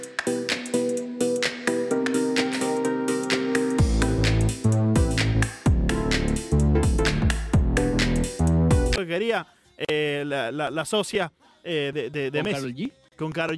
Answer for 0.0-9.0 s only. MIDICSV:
0, 0, Header, 1, 4, 480
1, 0, Start_track
1, 0, Key_signature, 0, "minor"
1, 0, Tempo, 468750
1, 35, Time_signature, 4, 2, 24, 8
1, 9177, End_track
2, 0, Start_track
2, 0, Title_t, "Synth stab"
2, 0, Program_c, 0, 62
2, 274, Note_on_c, 0, 59, 85
2, 274, Note_on_c, 0, 64, 76
2, 274, Note_on_c, 0, 67, 81
2, 274, Note_on_c, 0, 71, 92
2, 501, Note_off_c, 0, 59, 0
2, 501, Note_off_c, 0, 64, 0
2, 501, Note_off_c, 0, 67, 0
2, 501, Note_off_c, 0, 71, 0
2, 754, Note_on_c, 0, 59, 86
2, 754, Note_on_c, 0, 64, 77
2, 754, Note_on_c, 0, 67, 77
2, 754, Note_on_c, 0, 71, 95
2, 981, Note_off_c, 0, 64, 0
2, 982, Note_off_c, 0, 59, 0
2, 982, Note_off_c, 0, 67, 0
2, 982, Note_off_c, 0, 71, 0
2, 1234, Note_on_c, 0, 59, 84
2, 1234, Note_on_c, 0, 64, 73
2, 1234, Note_on_c, 0, 67, 77
2, 1234, Note_on_c, 0, 71, 93
2, 1461, Note_off_c, 0, 59, 0
2, 1461, Note_off_c, 0, 64, 0
2, 1461, Note_off_c, 0, 67, 0
2, 1461, Note_off_c, 0, 71, 0
2, 1713, Note_on_c, 0, 59, 86
2, 1714, Note_on_c, 0, 64, 78
2, 1714, Note_on_c, 0, 67, 74
2, 1714, Note_on_c, 0, 71, 92
2, 1941, Note_off_c, 0, 59, 0
2, 1941, Note_off_c, 0, 64, 0
2, 1941, Note_off_c, 0, 67, 0
2, 1941, Note_off_c, 0, 71, 0
2, 1954, Note_on_c, 0, 60, 87
2, 1954, Note_on_c, 0, 63, 75
2, 1954, Note_on_c, 0, 67, 76
2, 1954, Note_on_c, 0, 70, 92
2, 2181, Note_off_c, 0, 60, 0
2, 2181, Note_off_c, 0, 63, 0
2, 2181, Note_off_c, 0, 67, 0
2, 2181, Note_off_c, 0, 70, 0
2, 2194, Note_on_c, 0, 60, 86
2, 2194, Note_on_c, 0, 63, 83
2, 2194, Note_on_c, 0, 67, 81
2, 2194, Note_on_c, 0, 70, 96
2, 2421, Note_off_c, 0, 60, 0
2, 2421, Note_off_c, 0, 63, 0
2, 2421, Note_off_c, 0, 67, 0
2, 2421, Note_off_c, 0, 70, 0
2, 2433, Note_on_c, 0, 60, 86
2, 2434, Note_on_c, 0, 63, 78
2, 2434, Note_on_c, 0, 67, 83
2, 2434, Note_on_c, 0, 70, 94
2, 2661, Note_off_c, 0, 60, 0
2, 2661, Note_off_c, 0, 63, 0
2, 2661, Note_off_c, 0, 67, 0
2, 2661, Note_off_c, 0, 70, 0
2, 2673, Note_on_c, 0, 60, 88
2, 2673, Note_on_c, 0, 63, 76
2, 2673, Note_on_c, 0, 67, 80
2, 2673, Note_on_c, 0, 70, 96
2, 2901, Note_off_c, 0, 60, 0
2, 2901, Note_off_c, 0, 63, 0
2, 2901, Note_off_c, 0, 67, 0
2, 2901, Note_off_c, 0, 70, 0
2, 2914, Note_on_c, 0, 60, 86
2, 2914, Note_on_c, 0, 63, 77
2, 2914, Note_on_c, 0, 67, 77
2, 2914, Note_on_c, 0, 70, 100
2, 3141, Note_off_c, 0, 60, 0
2, 3141, Note_off_c, 0, 63, 0
2, 3141, Note_off_c, 0, 67, 0
2, 3141, Note_off_c, 0, 70, 0
2, 3154, Note_on_c, 0, 60, 83
2, 3154, Note_on_c, 0, 63, 83
2, 3154, Note_on_c, 0, 67, 78
2, 3154, Note_on_c, 0, 70, 98
2, 3381, Note_off_c, 0, 60, 0
2, 3381, Note_off_c, 0, 63, 0
2, 3381, Note_off_c, 0, 67, 0
2, 3381, Note_off_c, 0, 70, 0
2, 3395, Note_on_c, 0, 60, 85
2, 3395, Note_on_c, 0, 63, 77
2, 3395, Note_on_c, 0, 67, 78
2, 3395, Note_on_c, 0, 70, 95
2, 3622, Note_off_c, 0, 60, 0
2, 3622, Note_off_c, 0, 63, 0
2, 3622, Note_off_c, 0, 67, 0
2, 3622, Note_off_c, 0, 70, 0
2, 3634, Note_on_c, 0, 63, 80
2, 3634, Note_on_c, 0, 67, 79
2, 3635, Note_on_c, 0, 60, 89
2, 3635, Note_on_c, 0, 70, 98
2, 3861, Note_off_c, 0, 63, 0
2, 3862, Note_off_c, 0, 60, 0
2, 3862, Note_off_c, 0, 67, 0
2, 3862, Note_off_c, 0, 70, 0
2, 4115, Note_on_c, 0, 60, 86
2, 4115, Note_on_c, 0, 64, 82
2, 4115, Note_on_c, 0, 67, 76
2, 4115, Note_on_c, 0, 71, 94
2, 5055, Note_off_c, 0, 60, 0
2, 5055, Note_off_c, 0, 64, 0
2, 5055, Note_off_c, 0, 67, 0
2, 5055, Note_off_c, 0, 71, 0
2, 5075, Note_on_c, 0, 60, 91
2, 5075, Note_on_c, 0, 64, 85
2, 5075, Note_on_c, 0, 67, 87
2, 5075, Note_on_c, 0, 71, 102
2, 5233, Note_off_c, 0, 60, 0
2, 5233, Note_off_c, 0, 64, 0
2, 5233, Note_off_c, 0, 67, 0
2, 5233, Note_off_c, 0, 71, 0
2, 6034, Note_on_c, 0, 64, 89
2, 6034, Note_on_c, 0, 65, 87
2, 6034, Note_on_c, 0, 69, 102
2, 6035, Note_on_c, 0, 60, 98
2, 6874, Note_off_c, 0, 60, 0
2, 6874, Note_off_c, 0, 64, 0
2, 6874, Note_off_c, 0, 65, 0
2, 6874, Note_off_c, 0, 69, 0
2, 6912, Note_on_c, 0, 60, 85
2, 6912, Note_on_c, 0, 64, 76
2, 6912, Note_on_c, 0, 65, 77
2, 6913, Note_on_c, 0, 69, 94
2, 6997, Note_off_c, 0, 60, 0
2, 6997, Note_off_c, 0, 64, 0
2, 6997, Note_off_c, 0, 65, 0
2, 6997, Note_off_c, 0, 69, 0
2, 7153, Note_on_c, 0, 64, 79
2, 7153, Note_on_c, 0, 69, 95
2, 7154, Note_on_c, 0, 60, 85
2, 7154, Note_on_c, 0, 65, 77
2, 7238, Note_off_c, 0, 60, 0
2, 7238, Note_off_c, 0, 64, 0
2, 7238, Note_off_c, 0, 65, 0
2, 7238, Note_off_c, 0, 69, 0
2, 7955, Note_on_c, 0, 66, 80
2, 7955, Note_on_c, 0, 67, 79
2, 7956, Note_on_c, 0, 62, 91
2, 7956, Note_on_c, 0, 71, 99
2, 8895, Note_off_c, 0, 62, 0
2, 8895, Note_off_c, 0, 66, 0
2, 8895, Note_off_c, 0, 67, 0
2, 8896, Note_off_c, 0, 71, 0
2, 8914, Note_on_c, 0, 62, 96
2, 8914, Note_on_c, 0, 66, 86
2, 8914, Note_on_c, 0, 71, 108
2, 8915, Note_on_c, 0, 67, 86
2, 9073, Note_off_c, 0, 62, 0
2, 9073, Note_off_c, 0, 66, 0
2, 9073, Note_off_c, 0, 67, 0
2, 9073, Note_off_c, 0, 71, 0
2, 9177, End_track
3, 0, Start_track
3, 0, Title_t, "Detuned saw bass"
3, 0, Program_c, 1, 39
3, 3875, Note_on_c, 1, 33, 96
3, 4231, Note_off_c, 1, 33, 0
3, 4272, Note_on_c, 1, 33, 102
3, 4573, Note_off_c, 1, 33, 0
3, 4753, Note_on_c, 1, 45, 96
3, 5053, Note_off_c, 1, 45, 0
3, 5075, Note_on_c, 1, 33, 92
3, 5430, Note_off_c, 1, 33, 0
3, 5472, Note_on_c, 1, 33, 95
3, 5541, Note_off_c, 1, 33, 0
3, 5795, Note_on_c, 1, 26, 98
3, 6150, Note_off_c, 1, 26, 0
3, 6191, Note_on_c, 1, 26, 98
3, 6493, Note_off_c, 1, 26, 0
3, 6672, Note_on_c, 1, 38, 96
3, 6973, Note_off_c, 1, 38, 0
3, 6994, Note_on_c, 1, 26, 99
3, 7350, Note_off_c, 1, 26, 0
3, 7392, Note_on_c, 1, 26, 100
3, 7461, Note_off_c, 1, 26, 0
3, 7715, Note_on_c, 1, 28, 99
3, 8070, Note_off_c, 1, 28, 0
3, 8113, Note_on_c, 1, 28, 101
3, 8413, Note_off_c, 1, 28, 0
3, 8592, Note_on_c, 1, 40, 101
3, 8893, Note_off_c, 1, 40, 0
3, 8914, Note_on_c, 1, 28, 97
3, 9177, Note_off_c, 1, 28, 0
3, 9177, End_track
4, 0, Start_track
4, 0, Title_t, "Drums"
4, 35, Note_on_c, 9, 42, 68
4, 137, Note_off_c, 9, 42, 0
4, 192, Note_on_c, 9, 26, 51
4, 275, Note_on_c, 9, 46, 114
4, 294, Note_off_c, 9, 26, 0
4, 377, Note_off_c, 9, 46, 0
4, 515, Note_on_c, 9, 39, 116
4, 515, Note_on_c, 9, 42, 73
4, 617, Note_off_c, 9, 39, 0
4, 617, Note_off_c, 9, 42, 0
4, 673, Note_on_c, 9, 42, 73
4, 755, Note_on_c, 9, 46, 116
4, 775, Note_off_c, 9, 42, 0
4, 857, Note_off_c, 9, 46, 0
4, 913, Note_on_c, 9, 42, 39
4, 995, Note_off_c, 9, 42, 0
4, 995, Note_on_c, 9, 42, 71
4, 1098, Note_off_c, 9, 42, 0
4, 1235, Note_on_c, 9, 46, 106
4, 1337, Note_off_c, 9, 46, 0
4, 1392, Note_on_c, 9, 42, 67
4, 1474, Note_off_c, 9, 42, 0
4, 1474, Note_on_c, 9, 39, 116
4, 1474, Note_on_c, 9, 42, 69
4, 1576, Note_off_c, 9, 39, 0
4, 1576, Note_off_c, 9, 42, 0
4, 1714, Note_on_c, 9, 26, 58
4, 1714, Note_on_c, 9, 46, 109
4, 1816, Note_off_c, 9, 26, 0
4, 1816, Note_off_c, 9, 46, 0
4, 1954, Note_on_c, 9, 42, 69
4, 2056, Note_off_c, 9, 42, 0
4, 2111, Note_on_c, 9, 26, 53
4, 2194, Note_on_c, 9, 46, 113
4, 2214, Note_off_c, 9, 26, 0
4, 2296, Note_off_c, 9, 46, 0
4, 2435, Note_on_c, 9, 26, 33
4, 2435, Note_on_c, 9, 39, 116
4, 2435, Note_on_c, 9, 42, 73
4, 2537, Note_off_c, 9, 26, 0
4, 2537, Note_off_c, 9, 39, 0
4, 2537, Note_off_c, 9, 42, 0
4, 2592, Note_on_c, 9, 39, 59
4, 2592, Note_on_c, 9, 46, 68
4, 2675, Note_off_c, 9, 46, 0
4, 2675, Note_on_c, 9, 46, 116
4, 2695, Note_off_c, 9, 39, 0
4, 2777, Note_off_c, 9, 46, 0
4, 2833, Note_on_c, 9, 42, 39
4, 2915, Note_off_c, 9, 42, 0
4, 2915, Note_on_c, 9, 42, 68
4, 3017, Note_off_c, 9, 42, 0
4, 3154, Note_on_c, 9, 46, 108
4, 3257, Note_off_c, 9, 46, 0
4, 3312, Note_on_c, 9, 42, 69
4, 3394, Note_off_c, 9, 42, 0
4, 3394, Note_on_c, 9, 39, 122
4, 3394, Note_on_c, 9, 42, 68
4, 3497, Note_off_c, 9, 39, 0
4, 3497, Note_off_c, 9, 42, 0
4, 3635, Note_on_c, 9, 26, 61
4, 3635, Note_on_c, 9, 46, 109
4, 3737, Note_off_c, 9, 26, 0
4, 3737, Note_off_c, 9, 46, 0
4, 3793, Note_on_c, 9, 42, 39
4, 3875, Note_on_c, 9, 36, 121
4, 3876, Note_off_c, 9, 42, 0
4, 3876, Note_on_c, 9, 42, 65
4, 3876, Note_on_c, 9, 49, 106
4, 3978, Note_off_c, 9, 36, 0
4, 3978, Note_off_c, 9, 42, 0
4, 3978, Note_off_c, 9, 49, 0
4, 4115, Note_on_c, 9, 26, 70
4, 4115, Note_on_c, 9, 46, 120
4, 4217, Note_off_c, 9, 26, 0
4, 4217, Note_off_c, 9, 46, 0
4, 4355, Note_on_c, 9, 39, 118
4, 4355, Note_on_c, 9, 42, 67
4, 4457, Note_off_c, 9, 39, 0
4, 4457, Note_off_c, 9, 42, 0
4, 4513, Note_on_c, 9, 42, 64
4, 4596, Note_on_c, 9, 46, 117
4, 4615, Note_off_c, 9, 42, 0
4, 4698, Note_off_c, 9, 46, 0
4, 4753, Note_on_c, 9, 42, 37
4, 4835, Note_off_c, 9, 42, 0
4, 4835, Note_on_c, 9, 42, 68
4, 4937, Note_off_c, 9, 42, 0
4, 5074, Note_on_c, 9, 46, 108
4, 5075, Note_on_c, 9, 36, 109
4, 5177, Note_off_c, 9, 46, 0
4, 5178, Note_off_c, 9, 36, 0
4, 5232, Note_on_c, 9, 46, 65
4, 5315, Note_on_c, 9, 39, 117
4, 5315, Note_on_c, 9, 42, 70
4, 5334, Note_off_c, 9, 46, 0
4, 5418, Note_off_c, 9, 39, 0
4, 5418, Note_off_c, 9, 42, 0
4, 5554, Note_on_c, 9, 26, 69
4, 5554, Note_on_c, 9, 46, 117
4, 5657, Note_off_c, 9, 26, 0
4, 5657, Note_off_c, 9, 46, 0
4, 5794, Note_on_c, 9, 42, 61
4, 5795, Note_on_c, 9, 36, 122
4, 5897, Note_off_c, 9, 36, 0
4, 5897, Note_off_c, 9, 42, 0
4, 6035, Note_on_c, 9, 26, 76
4, 6035, Note_on_c, 9, 46, 108
4, 6137, Note_off_c, 9, 26, 0
4, 6137, Note_off_c, 9, 46, 0
4, 6275, Note_on_c, 9, 39, 127
4, 6275, Note_on_c, 9, 42, 66
4, 6377, Note_off_c, 9, 39, 0
4, 6377, Note_off_c, 9, 42, 0
4, 6432, Note_on_c, 9, 42, 65
4, 6515, Note_on_c, 9, 46, 111
4, 6534, Note_off_c, 9, 42, 0
4, 6617, Note_off_c, 9, 46, 0
4, 6672, Note_on_c, 9, 42, 37
4, 6754, Note_off_c, 9, 42, 0
4, 6754, Note_on_c, 9, 42, 66
4, 6857, Note_off_c, 9, 42, 0
4, 6995, Note_on_c, 9, 36, 106
4, 6995, Note_on_c, 9, 46, 105
4, 7097, Note_off_c, 9, 36, 0
4, 7097, Note_off_c, 9, 46, 0
4, 7152, Note_on_c, 9, 42, 63
4, 7235, Note_off_c, 9, 42, 0
4, 7235, Note_on_c, 9, 26, 72
4, 7235, Note_on_c, 9, 39, 126
4, 7235, Note_on_c, 9, 42, 67
4, 7338, Note_off_c, 9, 26, 0
4, 7338, Note_off_c, 9, 39, 0
4, 7338, Note_off_c, 9, 42, 0
4, 7392, Note_on_c, 9, 36, 69
4, 7476, Note_on_c, 9, 26, 72
4, 7476, Note_on_c, 9, 46, 110
4, 7495, Note_off_c, 9, 36, 0
4, 7578, Note_off_c, 9, 26, 0
4, 7578, Note_off_c, 9, 46, 0
4, 7715, Note_on_c, 9, 36, 123
4, 7715, Note_on_c, 9, 42, 62
4, 7817, Note_off_c, 9, 42, 0
4, 7818, Note_off_c, 9, 36, 0
4, 7955, Note_on_c, 9, 26, 75
4, 7955, Note_on_c, 9, 46, 110
4, 8057, Note_off_c, 9, 26, 0
4, 8057, Note_off_c, 9, 46, 0
4, 8195, Note_on_c, 9, 39, 127
4, 8195, Note_on_c, 9, 42, 65
4, 8297, Note_off_c, 9, 39, 0
4, 8297, Note_off_c, 9, 42, 0
4, 8352, Note_on_c, 9, 42, 63
4, 8435, Note_on_c, 9, 46, 109
4, 8455, Note_off_c, 9, 42, 0
4, 8537, Note_off_c, 9, 46, 0
4, 8593, Note_on_c, 9, 42, 35
4, 8675, Note_off_c, 9, 42, 0
4, 8675, Note_on_c, 9, 42, 65
4, 8778, Note_off_c, 9, 42, 0
4, 8915, Note_on_c, 9, 36, 116
4, 8916, Note_on_c, 9, 46, 99
4, 9017, Note_off_c, 9, 36, 0
4, 9018, Note_off_c, 9, 46, 0
4, 9073, Note_on_c, 9, 46, 57
4, 9175, Note_off_c, 9, 46, 0
4, 9177, End_track
0, 0, End_of_file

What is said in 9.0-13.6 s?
que quería eh, la, la- la socia eh, de, de- de Con Messi. Karol G, Con Karol